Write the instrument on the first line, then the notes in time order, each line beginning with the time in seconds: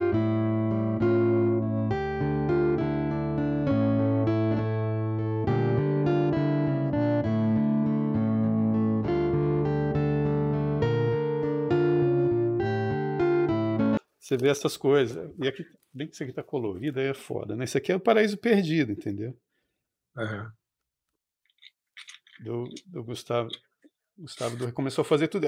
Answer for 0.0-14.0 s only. steel-string acoustic guitar
Already playing: G3 F4 G4
0.12 A2 E4
0.71 G3
1.00 A2 C#4 F4
1.62 E4
1.91 D2 G4
2.21 D3
2.49 F4
2.78 D3 E4
3.11 D4
3.38 D4
3.67 A2 C#4
3.99 A3
4.27 E4
4.51 D4
4.57 A3 E4
5.19 A4
5.47 A#2 D3 G3 A#3 G4
5.77 D3
6.06 F4
6.33 D3 E4
6.67 C#3
6.93 A#2 D4
7.24 A2 D3 A3 E4
7.56 D3
7.86 A3
8.14 A2 C#4
8.43 E3
8.74 A3
9.03 D2 D3 G3 A3
9.08 F4
9.33 D3
9.65 G4
9.95 D3 A4
10.25 G3
10.53 A3
10.82 A#2 A#4
11.12 D3
11.43 D4
11.71 D3 F4
12.02 C#3
12.31 A#2
12.60 A2 G4
12.90 D3
13.20 F4
13.49 A2 E4
13.79 A3 C#4
13.93 D4